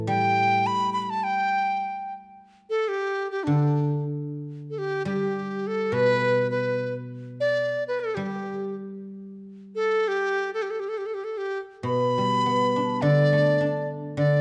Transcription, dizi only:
0.08 0.68 G5 loud
0.67 0.93 B5 loud
0.93 1.02 B5 loud
1.02 1.11 B5 medium
1.10 1.25 A5 medium
1.24 2.14 G5 loud
2.70 2.90 A4 medium
2.88 3.31 G4 medium
3.31 3.45 G4 medium
3.44 4.04 D4 medium
4.70 4.80 A4 medium
4.78 5.05 G4 medium
5.06 5.69 G4 medium
5.67 5.95 A4 medium
5.93 6.50 B4 loud
6.51 6.94 B4 medium
7.40 7.84 D5 medium
7.88 8.01 B4 medium
8.00 8.16 A4 medium
8.15 8.76 G4 medium
9.75 10.09 A4 medium
10.08 10.51 G4 medium
10.54 10.64 A4 medium
10.62 10.72 G4 medium
10.71 10.81 A4 medium
10.80 10.90 G4 medium
10.89 10.99 A4 medium
10.98 11.08 G4 medium
11.06 11.16 A4 medium
11.14 11.26 G4 medium
11.24 11.39 A4 medium
11.38 11.59 G4 medium
11.85 13.03 B5 loud
13.02 13.89 D5 medium
14.18 14.40 D5 medium

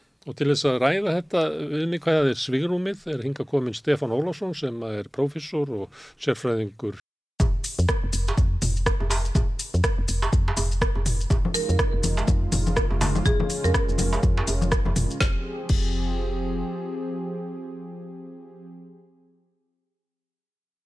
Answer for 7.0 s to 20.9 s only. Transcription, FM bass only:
7.40 7.50 F1 loud
7.79 7.86 F2 loud
8.04 8.11 F1 loud
8.13 8.32 F1 medium
8.38 8.56 F2 medium
8.62 8.94 F1 medium
9.01 9.31 F1 medium
9.35 9.45 F1 loud
9.74 9.81 F2 loud
9.98 10.05 F1 loud
10.09 10.27 F1 loud
10.33 10.51 F2 medium
10.57 10.89 F1 loud
10.96 11.26 F1 medium
11.30 11.41 F1 loud
11.69 11.76 F2 loud
11.93 12.01 F1 loud
12.04 12.22 F1 medium
12.28 12.46 F2 medium
12.52 12.84 F1 medium
12.91 13.21 F1 medium
13.26 13.36 F1 loud
13.64 13.71 F2 loud
13.89 13.96 F1 loud
13.99 14.17 F1 medium
14.23 14.42 F2 medium
14.48 14.80 F1 medium
14.86 14.93 F1 loud
14.96 15.07 F1 loud
15.21 15.36 F1 loud
15.70 16.63 F1 loud

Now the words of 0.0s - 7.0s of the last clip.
Og til þess að ræða þetta við mig hvað er svigrúmið er hinga komin Stefan Ólásson sem er professor og sérfræðingur